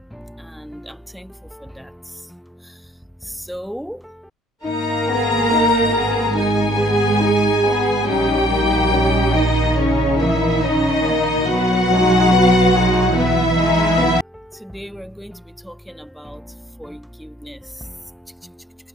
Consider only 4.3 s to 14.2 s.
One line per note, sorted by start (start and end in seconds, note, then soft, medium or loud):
4.65 8.04 G#1 soft
4.65 6.33 A#3 soft
4.65 5.06 D#4 soft
4.65 6.33 A#4 soft
4.65 6.33 A#5 medium
5.08 5.52 B3 soft
5.08 5.51 G#4 soft
5.51 5.95 D#4 soft
5.93 6.37 B3 soft
5.93 6.37 G#4 soft
6.36 8.09 G#3 soft
6.36 6.77 D#4 soft
6.36 8.08 G#4 soft
6.36 8.08 G#5 soft
6.78 7.22 B3 soft
6.78 7.22 G#4 soft
7.23 7.66 D#4 soft
7.66 8.09 B3 soft
7.66 8.09 G#4 soft
8.07 11.47 A#1 soft
8.07 9.32 G3 soft
8.07 8.48 C#4 soft
8.07 8.48 D#4 soft
8.07 9.32 G4 soft
8.07 9.32 G5 medium
8.52 8.94 A#3 soft
8.52 8.92 D#4 soft
8.93 9.35 C#4 soft
8.93 9.34 D#4 soft
9.34 9.77 D#3 soft
9.34 9.78 A#3 soft
9.34 9.77 D#4 soft
9.34 9.76 D#4 soft
9.34 9.77 D#5 medium
9.77 10.20 C#3 soft
9.77 10.19 C#4 soft
9.77 10.17 C#4 soft
9.77 10.17 D#4 soft
9.77 10.20 C#5 soft
10.19 10.62 E3 soft
10.19 10.62 A#3 soft
10.19 10.61 D#4 soft
10.19 10.62 E4 soft
10.19 10.61 E5 soft
10.62 11.48 D#3 soft
10.62 11.05 C#4 soft
10.62 11.04 D#4 soft
10.62 11.48 D#4 soft
10.62 11.47 D#5 medium
11.05 11.48 A#3 soft
11.05 11.48 D#4 soft
11.47 14.21 B1 soft
11.47 13.14 F#3 medium
11.47 11.88 B3 soft
11.47 13.13 F#4 medium
11.47 13.16 F#5 medium
11.91 12.33 G#3 soft
11.91 12.33 D#4 soft
12.33 12.75 B3 soft
12.75 13.16 G#3 soft
12.75 13.16 D#4 soft
13.16 14.21 E3 soft
13.16 13.55 B3 soft
13.16 14.21 E4 medium
13.16 14.21 E5 medium
13.58 13.99 G#3 soft
13.58 14.00 D#4 soft
13.99 14.21 B3 soft